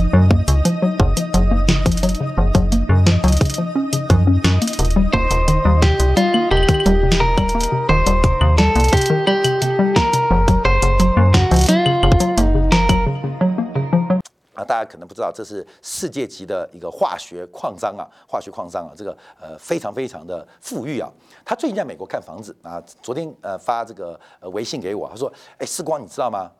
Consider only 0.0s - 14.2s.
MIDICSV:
0, 0, Header, 1, 6, 480
1, 0, Start_track
1, 0, Tempo, 689655
1, 1414, Time_signature, 4, 2, 24, 8
1, 9888, End_track
2, 0, Start_track
2, 0, Title_t, "Synth texture"
2, 0, Program_c, 0, 99
2, 0, Note_on_c, 0, 63, 91
2, 0, Note_on_c, 0, 75, 91
2, 9093, Note_off_c, 0, 63, 0
2, 9093, Note_off_c, 0, 75, 0
2, 9888, End_track
3, 0, Start_track
3, 0, Title_t, "Clean electric guitar"
3, 0, Program_c, 1, 27
3, 3574, Note_on_c, 1, 72, 111
3, 4053, Note_on_c, 1, 67, 97
3, 4068, Note_off_c, 1, 72, 0
3, 4276, Note_off_c, 1, 67, 0
3, 4293, Note_on_c, 1, 65, 93
3, 4530, Note_off_c, 1, 65, 0
3, 4533, Note_on_c, 1, 67, 96
3, 5013, Note_on_c, 1, 70, 107
3, 5028, Note_off_c, 1, 67, 0
3, 5490, Note_off_c, 1, 70, 0
3, 5493, Note_on_c, 1, 72, 105
3, 5970, Note_off_c, 1, 72, 0
3, 5972, Note_on_c, 1, 69, 96
3, 6213, Note_on_c, 1, 67, 91
3, 6220, Note_off_c, 1, 69, 0
3, 6444, Note_off_c, 1, 67, 0
3, 6452, Note_on_c, 1, 67, 90
3, 6933, Note_on_c, 1, 70, 101
3, 6947, Note_off_c, 1, 67, 0
3, 7410, Note_off_c, 1, 70, 0
3, 7413, Note_on_c, 1, 72, 103
3, 7893, Note_on_c, 1, 66, 86
3, 7907, Note_off_c, 1, 72, 0
3, 8130, Note_off_c, 1, 66, 0
3, 8133, Note_on_c, 1, 65, 88
3, 8655, Note_off_c, 1, 65, 0
3, 8655, Note_on_c, 1, 63, 88
3, 8853, Note_on_c, 1, 70, 89
3, 8875, Note_off_c, 1, 63, 0
3, 9076, Note_off_c, 1, 70, 0
3, 9888, End_track
4, 0, Start_track
4, 0, Title_t, "Synth arpeggio sound"
4, 0, Program_c, 2, 84
4, 93, Note_on_c, 2, 54, 99
4, 175, Note_off_c, 2, 54, 0
4, 213, Note_on_c, 2, 58, 78
4, 262, Note_off_c, 2, 58, 0
4, 333, Note_on_c, 2, 49, 81
4, 447, Note_off_c, 2, 49, 0
4, 453, Note_on_c, 2, 53, 99
4, 535, Note_off_c, 2, 53, 0
4, 573, Note_on_c, 2, 54, 96
4, 623, Note_off_c, 2, 54, 0
4, 693, Note_on_c, 2, 49, 74
4, 807, Note_off_c, 2, 49, 0
4, 813, Note_on_c, 2, 53, 76
4, 895, Note_off_c, 2, 53, 0
4, 933, Note_on_c, 2, 54, 98
4, 1015, Note_off_c, 2, 54, 0
4, 1053, Note_on_c, 2, 58, 78
4, 1103, Note_off_c, 2, 58, 0
4, 1173, Note_on_c, 2, 49, 76
4, 1287, Note_off_c, 2, 49, 0
4, 1293, Note_on_c, 2, 53, 101
4, 1375, Note_off_c, 2, 53, 0
4, 1413, Note_on_c, 2, 54, 99
4, 1463, Note_off_c, 2, 54, 0
4, 1533, Note_on_c, 2, 49, 75
4, 1647, Note_off_c, 2, 49, 0
4, 1654, Note_on_c, 2, 53, 77
4, 1735, Note_off_c, 2, 53, 0
4, 1774, Note_on_c, 2, 54, 102
4, 1855, Note_off_c, 2, 54, 0
4, 1894, Note_on_c, 2, 58, 81
4, 1943, Note_off_c, 2, 58, 0
4, 2014, Note_on_c, 2, 49, 78
4, 2127, Note_off_c, 2, 49, 0
4, 2134, Note_on_c, 2, 53, 101
4, 2215, Note_off_c, 2, 53, 0
4, 2254, Note_on_c, 2, 54, 104
4, 2303, Note_off_c, 2, 54, 0
4, 2374, Note_on_c, 2, 49, 83
4, 2488, Note_off_c, 2, 49, 0
4, 2493, Note_on_c, 2, 53, 73
4, 2575, Note_off_c, 2, 53, 0
4, 2613, Note_on_c, 2, 61, 74
4, 2727, Note_off_c, 2, 61, 0
4, 2733, Note_on_c, 2, 49, 74
4, 2847, Note_off_c, 2, 49, 0
4, 2854, Note_on_c, 2, 53, 97
4, 2967, Note_off_c, 2, 53, 0
4, 2973, Note_on_c, 2, 61, 78
4, 3085, Note_off_c, 2, 61, 0
4, 3094, Note_on_c, 2, 61, 73
4, 3175, Note_off_c, 2, 61, 0
4, 3214, Note_on_c, 2, 58, 73
4, 3295, Note_off_c, 2, 58, 0
4, 3334, Note_on_c, 2, 48, 80
4, 3415, Note_off_c, 2, 48, 0
4, 3454, Note_on_c, 2, 55, 100
4, 3535, Note_off_c, 2, 55, 0
4, 3574, Note_on_c, 2, 58, 78
4, 3623, Note_off_c, 2, 58, 0
4, 3694, Note_on_c, 2, 48, 77
4, 3807, Note_off_c, 2, 48, 0
4, 3814, Note_on_c, 2, 51, 101
4, 3895, Note_off_c, 2, 51, 0
4, 3934, Note_on_c, 2, 55, 101
4, 3983, Note_off_c, 2, 55, 0
4, 4053, Note_on_c, 2, 48, 76
4, 4165, Note_off_c, 2, 48, 0
4, 4173, Note_on_c, 2, 48, 79
4, 4255, Note_off_c, 2, 48, 0
4, 4293, Note_on_c, 2, 55, 101
4, 4375, Note_off_c, 2, 55, 0
4, 4414, Note_on_c, 2, 58, 76
4, 4463, Note_off_c, 2, 58, 0
4, 4533, Note_on_c, 2, 48, 73
4, 4647, Note_off_c, 2, 48, 0
4, 4653, Note_on_c, 2, 51, 101
4, 4735, Note_off_c, 2, 51, 0
4, 4773, Note_on_c, 2, 55, 99
4, 4822, Note_off_c, 2, 55, 0
4, 4893, Note_on_c, 2, 48, 76
4, 5005, Note_off_c, 2, 48, 0
4, 5013, Note_on_c, 2, 48, 77
4, 5095, Note_off_c, 2, 48, 0
4, 5133, Note_on_c, 2, 55, 102
4, 5215, Note_off_c, 2, 55, 0
4, 5253, Note_on_c, 2, 58, 83
4, 5303, Note_off_c, 2, 58, 0
4, 5373, Note_on_c, 2, 48, 74
4, 5487, Note_off_c, 2, 48, 0
4, 5493, Note_on_c, 2, 51, 100
4, 5575, Note_off_c, 2, 51, 0
4, 5613, Note_on_c, 2, 55, 99
4, 5663, Note_off_c, 2, 55, 0
4, 5733, Note_on_c, 2, 48, 82
4, 5845, Note_off_c, 2, 48, 0
4, 5853, Note_on_c, 2, 48, 77
4, 5935, Note_off_c, 2, 48, 0
4, 5973, Note_on_c, 2, 55, 104
4, 6055, Note_off_c, 2, 55, 0
4, 6093, Note_on_c, 2, 58, 77
4, 6142, Note_off_c, 2, 58, 0
4, 6213, Note_on_c, 2, 48, 80
4, 6327, Note_off_c, 2, 48, 0
4, 6333, Note_on_c, 2, 51, 102
4, 6415, Note_off_c, 2, 51, 0
4, 6453, Note_on_c, 2, 55, 100
4, 6503, Note_off_c, 2, 55, 0
4, 6573, Note_on_c, 2, 48, 77
4, 6685, Note_off_c, 2, 48, 0
4, 6693, Note_on_c, 2, 48, 79
4, 6775, Note_off_c, 2, 48, 0
4, 6813, Note_on_c, 2, 55, 101
4, 6895, Note_off_c, 2, 55, 0
4, 6933, Note_on_c, 2, 58, 78
4, 6982, Note_off_c, 2, 58, 0
4, 7053, Note_on_c, 2, 48, 76
4, 7167, Note_off_c, 2, 48, 0
4, 7173, Note_on_c, 2, 53, 95
4, 7255, Note_off_c, 2, 53, 0
4, 7293, Note_on_c, 2, 54, 97
4, 7343, Note_off_c, 2, 54, 0
4, 7413, Note_on_c, 2, 49, 78
4, 7525, Note_off_c, 2, 49, 0
4, 7534, Note_on_c, 2, 49, 76
4, 7615, Note_off_c, 2, 49, 0
4, 7653, Note_on_c, 2, 54, 100
4, 7735, Note_off_c, 2, 54, 0
4, 7773, Note_on_c, 2, 58, 76
4, 7822, Note_off_c, 2, 58, 0
4, 7893, Note_on_c, 2, 49, 76
4, 8007, Note_off_c, 2, 49, 0
4, 8014, Note_on_c, 2, 53, 106
4, 8095, Note_off_c, 2, 53, 0
4, 8133, Note_on_c, 2, 54, 98
4, 8183, Note_off_c, 2, 54, 0
4, 8253, Note_on_c, 2, 49, 76
4, 8365, Note_off_c, 2, 49, 0
4, 8374, Note_on_c, 2, 49, 77
4, 8455, Note_off_c, 2, 49, 0
4, 8493, Note_on_c, 2, 54, 96
4, 8575, Note_off_c, 2, 54, 0
4, 8613, Note_on_c, 2, 58, 83
4, 8663, Note_off_c, 2, 58, 0
4, 8733, Note_on_c, 2, 49, 80
4, 8847, Note_off_c, 2, 49, 0
4, 8853, Note_on_c, 2, 53, 99
4, 8935, Note_off_c, 2, 53, 0
4, 8974, Note_on_c, 2, 54, 101
4, 9023, Note_off_c, 2, 54, 0
4, 9093, Note_on_c, 2, 49, 82
4, 9205, Note_off_c, 2, 49, 0
4, 9213, Note_on_c, 2, 49, 74
4, 9295, Note_off_c, 2, 49, 0
4, 9334, Note_on_c, 2, 54, 100
4, 9415, Note_off_c, 2, 54, 0
4, 9453, Note_on_c, 2, 58, 77
4, 9503, Note_off_c, 2, 58, 0
4, 9574, Note_on_c, 2, 49, 82
4, 9688, Note_off_c, 2, 49, 0
4, 9694, Note_on_c, 2, 53, 99
4, 9775, Note_off_c, 2, 53, 0
4, 9814, Note_on_c, 2, 54, 104
4, 9863, Note_off_c, 2, 54, 0
4, 9888, End_track
5, 0, Start_track
5, 0, Title_t, "FM bass"
5, 0, Program_c, 3, 39
5, 93, Note_on_c, 3, 42, 93
5, 291, Note_off_c, 3, 42, 0
5, 333, Note_on_c, 3, 37, 82
5, 432, Note_off_c, 3, 37, 0
5, 693, Note_on_c, 3, 30, 101
5, 792, Note_off_c, 3, 30, 0
5, 934, Note_on_c, 3, 30, 89
5, 1500, Note_off_c, 3, 30, 0
5, 1654, Note_on_c, 3, 30, 93
5, 1752, Note_off_c, 3, 30, 0
5, 1773, Note_on_c, 3, 30, 92
5, 1971, Note_off_c, 3, 30, 0
5, 2013, Note_on_c, 3, 42, 93
5, 2211, Note_off_c, 3, 42, 0
5, 2254, Note_on_c, 3, 37, 79
5, 2352, Note_off_c, 3, 37, 0
5, 2853, Note_on_c, 3, 42, 79
5, 3051, Note_off_c, 3, 42, 0
5, 3093, Note_on_c, 3, 42, 102
5, 3192, Note_off_c, 3, 42, 0
5, 3333, Note_on_c, 3, 27, 96
5, 3531, Note_off_c, 3, 27, 0
5, 3574, Note_on_c, 3, 27, 94
5, 3672, Note_off_c, 3, 27, 0
5, 3694, Note_on_c, 3, 27, 95
5, 3891, Note_off_c, 3, 27, 0
5, 3933, Note_on_c, 3, 39, 89
5, 4131, Note_off_c, 3, 39, 0
5, 4174, Note_on_c, 3, 36, 80
5, 4272, Note_off_c, 3, 36, 0
5, 4534, Note_on_c, 3, 27, 100
5, 4632, Note_off_c, 3, 27, 0
5, 4773, Note_on_c, 3, 27, 93
5, 5340, Note_off_c, 3, 27, 0
5, 5494, Note_on_c, 3, 27, 93
5, 5592, Note_off_c, 3, 27, 0
5, 5614, Note_on_c, 3, 27, 96
5, 5811, Note_off_c, 3, 27, 0
5, 5854, Note_on_c, 3, 39, 92
5, 6051, Note_off_c, 3, 39, 0
5, 6094, Note_on_c, 3, 36, 86
5, 6192, Note_off_c, 3, 36, 0
5, 7174, Note_on_c, 3, 30, 96
5, 7371, Note_off_c, 3, 30, 0
5, 7413, Note_on_c, 3, 30, 92
5, 7512, Note_off_c, 3, 30, 0
5, 7533, Note_on_c, 3, 30, 93
5, 7731, Note_off_c, 3, 30, 0
5, 7773, Note_on_c, 3, 42, 93
5, 7971, Note_off_c, 3, 42, 0
5, 8014, Note_on_c, 3, 37, 84
5, 8112, Note_off_c, 3, 37, 0
5, 8374, Note_on_c, 3, 30, 99
5, 8472, Note_off_c, 3, 30, 0
5, 8613, Note_on_c, 3, 30, 89
5, 9093, Note_off_c, 3, 30, 0
5, 9888, End_track
6, 0, Start_track
6, 0, Title_t, "Drums"
6, 213, Note_on_c, 9, 36, 116
6, 283, Note_off_c, 9, 36, 0
6, 334, Note_on_c, 9, 42, 66
6, 403, Note_off_c, 9, 42, 0
6, 454, Note_on_c, 9, 42, 50
6, 523, Note_off_c, 9, 42, 0
6, 693, Note_on_c, 9, 36, 116
6, 763, Note_off_c, 9, 36, 0
6, 814, Note_on_c, 9, 42, 69
6, 883, Note_off_c, 9, 42, 0
6, 934, Note_on_c, 9, 42, 52
6, 1003, Note_off_c, 9, 42, 0
6, 1174, Note_on_c, 9, 38, 123
6, 1243, Note_off_c, 9, 38, 0
6, 1293, Note_on_c, 9, 36, 112
6, 1294, Note_on_c, 9, 42, 64
6, 1334, Note_off_c, 9, 42, 0
6, 1334, Note_on_c, 9, 42, 52
6, 1363, Note_off_c, 9, 36, 0
6, 1374, Note_off_c, 9, 42, 0
6, 1374, Note_on_c, 9, 42, 42
6, 1414, Note_off_c, 9, 42, 0
6, 1414, Note_on_c, 9, 42, 49
6, 1454, Note_off_c, 9, 42, 0
6, 1454, Note_on_c, 9, 42, 28
6, 1494, Note_off_c, 9, 42, 0
6, 1494, Note_on_c, 9, 42, 23
6, 1563, Note_off_c, 9, 42, 0
6, 1773, Note_on_c, 9, 36, 120
6, 1774, Note_on_c, 9, 42, 66
6, 1843, Note_off_c, 9, 36, 0
6, 1843, Note_off_c, 9, 42, 0
6, 1894, Note_on_c, 9, 42, 51
6, 1963, Note_off_c, 9, 42, 0
6, 2133, Note_on_c, 9, 38, 116
6, 2203, Note_off_c, 9, 38, 0
6, 2253, Note_on_c, 9, 42, 28
6, 2283, Note_off_c, 9, 42, 0
6, 2283, Note_on_c, 9, 42, 33
6, 2313, Note_off_c, 9, 42, 0
6, 2313, Note_on_c, 9, 42, 36
6, 2343, Note_off_c, 9, 42, 0
6, 2343, Note_on_c, 9, 42, 40
6, 2373, Note_off_c, 9, 42, 0
6, 2373, Note_on_c, 9, 36, 109
6, 2373, Note_on_c, 9, 42, 51
6, 2403, Note_off_c, 9, 42, 0
6, 2403, Note_on_c, 9, 42, 46
6, 2433, Note_off_c, 9, 42, 0
6, 2433, Note_on_c, 9, 42, 52
6, 2443, Note_off_c, 9, 36, 0
6, 2463, Note_off_c, 9, 42, 0
6, 2463, Note_on_c, 9, 42, 54
6, 2533, Note_off_c, 9, 42, 0
6, 2734, Note_on_c, 9, 42, 64
6, 2803, Note_off_c, 9, 42, 0
6, 2853, Note_on_c, 9, 36, 118
6, 2854, Note_on_c, 9, 42, 51
6, 2923, Note_off_c, 9, 36, 0
6, 2923, Note_off_c, 9, 42, 0
6, 3094, Note_on_c, 9, 38, 121
6, 3163, Note_off_c, 9, 38, 0
6, 3214, Note_on_c, 9, 42, 59
6, 3254, Note_off_c, 9, 42, 0
6, 3254, Note_on_c, 9, 42, 49
6, 3294, Note_off_c, 9, 42, 0
6, 3294, Note_on_c, 9, 42, 40
6, 3333, Note_off_c, 9, 42, 0
6, 3333, Note_on_c, 9, 42, 47
6, 3374, Note_off_c, 9, 42, 0
6, 3374, Note_on_c, 9, 42, 26
6, 3414, Note_off_c, 9, 42, 0
6, 3414, Note_on_c, 9, 42, 22
6, 3483, Note_off_c, 9, 42, 0
6, 3573, Note_on_c, 9, 36, 100
6, 3643, Note_off_c, 9, 36, 0
6, 3694, Note_on_c, 9, 42, 62
6, 3763, Note_off_c, 9, 42, 0
6, 3814, Note_on_c, 9, 42, 50
6, 3883, Note_off_c, 9, 42, 0
6, 4054, Note_on_c, 9, 36, 122
6, 4054, Note_on_c, 9, 38, 116
6, 4123, Note_off_c, 9, 36, 0
6, 4123, Note_off_c, 9, 38, 0
6, 4174, Note_on_c, 9, 42, 64
6, 4243, Note_off_c, 9, 42, 0
6, 4294, Note_on_c, 9, 42, 47
6, 4363, Note_off_c, 9, 42, 0
6, 4414, Note_on_c, 9, 75, 49
6, 4483, Note_off_c, 9, 75, 0
6, 4533, Note_on_c, 9, 75, 23
6, 4573, Note_off_c, 9, 75, 0
6, 4573, Note_on_c, 9, 75, 27
6, 4614, Note_off_c, 9, 75, 0
6, 4614, Note_on_c, 9, 75, 31
6, 4653, Note_off_c, 9, 75, 0
6, 4653, Note_on_c, 9, 36, 102
6, 4653, Note_on_c, 9, 42, 65
6, 4653, Note_on_c, 9, 75, 36
6, 4694, Note_off_c, 9, 75, 0
6, 4694, Note_on_c, 9, 75, 41
6, 4723, Note_off_c, 9, 36, 0
6, 4723, Note_off_c, 9, 42, 0
6, 4734, Note_off_c, 9, 75, 0
6, 4734, Note_on_c, 9, 75, 45
6, 4774, Note_on_c, 9, 42, 47
6, 4803, Note_off_c, 9, 75, 0
6, 4843, Note_off_c, 9, 42, 0
6, 4953, Note_on_c, 9, 38, 118
6, 5023, Note_off_c, 9, 38, 0
6, 5133, Note_on_c, 9, 36, 120
6, 5134, Note_on_c, 9, 42, 28
6, 5134, Note_on_c, 9, 75, 57
6, 5203, Note_off_c, 9, 36, 0
6, 5203, Note_off_c, 9, 42, 0
6, 5203, Note_off_c, 9, 75, 0
6, 5213, Note_on_c, 9, 42, 39
6, 5283, Note_off_c, 9, 42, 0
6, 5293, Note_on_c, 9, 42, 46
6, 5313, Note_off_c, 9, 42, 0
6, 5313, Note_on_c, 9, 42, 49
6, 5383, Note_off_c, 9, 42, 0
6, 5613, Note_on_c, 9, 42, 62
6, 5683, Note_off_c, 9, 42, 0
6, 5733, Note_on_c, 9, 36, 98
6, 5733, Note_on_c, 9, 42, 49
6, 5803, Note_off_c, 9, 36, 0
6, 5803, Note_off_c, 9, 42, 0
6, 5853, Note_on_c, 9, 75, 37
6, 5923, Note_off_c, 9, 75, 0
6, 5973, Note_on_c, 9, 38, 113
6, 6043, Note_off_c, 9, 38, 0
6, 6093, Note_on_c, 9, 42, 27
6, 6123, Note_off_c, 9, 42, 0
6, 6123, Note_on_c, 9, 42, 32
6, 6153, Note_off_c, 9, 42, 0
6, 6153, Note_on_c, 9, 42, 35
6, 6183, Note_off_c, 9, 42, 0
6, 6183, Note_on_c, 9, 42, 39
6, 6213, Note_off_c, 9, 42, 0
6, 6213, Note_on_c, 9, 36, 113
6, 6213, Note_on_c, 9, 42, 49
6, 6243, Note_off_c, 9, 42, 0
6, 6243, Note_on_c, 9, 42, 47
6, 6274, Note_off_c, 9, 42, 0
6, 6274, Note_on_c, 9, 42, 50
6, 6283, Note_off_c, 9, 36, 0
6, 6304, Note_off_c, 9, 42, 0
6, 6304, Note_on_c, 9, 42, 54
6, 6373, Note_off_c, 9, 42, 0
6, 6453, Note_on_c, 9, 75, 51
6, 6523, Note_off_c, 9, 75, 0
6, 6574, Note_on_c, 9, 42, 65
6, 6574, Note_on_c, 9, 75, 53
6, 6643, Note_off_c, 9, 42, 0
6, 6643, Note_off_c, 9, 75, 0
6, 6694, Note_on_c, 9, 42, 50
6, 6763, Note_off_c, 9, 42, 0
6, 6933, Note_on_c, 9, 36, 100
6, 6933, Note_on_c, 9, 38, 111
6, 7003, Note_off_c, 9, 36, 0
6, 7003, Note_off_c, 9, 38, 0
6, 7054, Note_on_c, 9, 42, 61
6, 7123, Note_off_c, 9, 42, 0
6, 7294, Note_on_c, 9, 36, 111
6, 7294, Note_on_c, 9, 42, 50
6, 7363, Note_off_c, 9, 36, 0
6, 7363, Note_off_c, 9, 42, 0
6, 7533, Note_on_c, 9, 42, 66
6, 7603, Note_off_c, 9, 42, 0
6, 7653, Note_on_c, 9, 42, 53
6, 7723, Note_off_c, 9, 42, 0
6, 7893, Note_on_c, 9, 36, 102
6, 7893, Note_on_c, 9, 38, 110
6, 7963, Note_off_c, 9, 36, 0
6, 7963, Note_off_c, 9, 38, 0
6, 8014, Note_on_c, 9, 42, 29
6, 8031, Note_off_c, 9, 42, 0
6, 8031, Note_on_c, 9, 42, 33
6, 8048, Note_off_c, 9, 42, 0
6, 8048, Note_on_c, 9, 42, 37
6, 8065, Note_off_c, 9, 42, 0
6, 8065, Note_on_c, 9, 42, 43
6, 8082, Note_off_c, 9, 42, 0
6, 8082, Note_on_c, 9, 42, 47
6, 8099, Note_off_c, 9, 42, 0
6, 8099, Note_on_c, 9, 42, 51
6, 8116, Note_off_c, 9, 42, 0
6, 8116, Note_on_c, 9, 42, 55
6, 8133, Note_off_c, 9, 42, 0
6, 8133, Note_on_c, 9, 42, 52
6, 8203, Note_off_c, 9, 42, 0
6, 8253, Note_on_c, 9, 75, 56
6, 8323, Note_off_c, 9, 75, 0
6, 8373, Note_on_c, 9, 75, 56
6, 8433, Note_on_c, 9, 36, 112
6, 8443, Note_off_c, 9, 75, 0
6, 8493, Note_on_c, 9, 42, 66
6, 8503, Note_off_c, 9, 36, 0
6, 8563, Note_off_c, 9, 42, 0
6, 8613, Note_on_c, 9, 42, 52
6, 8683, Note_off_c, 9, 42, 0
6, 8854, Note_on_c, 9, 38, 113
6, 8923, Note_off_c, 9, 38, 0
6, 8973, Note_on_c, 9, 36, 100
6, 8974, Note_on_c, 9, 42, 61
6, 8974, Note_on_c, 9, 75, 62
6, 9043, Note_off_c, 9, 36, 0
6, 9043, Note_off_c, 9, 42, 0
6, 9043, Note_off_c, 9, 75, 0
6, 9888, End_track
0, 0, End_of_file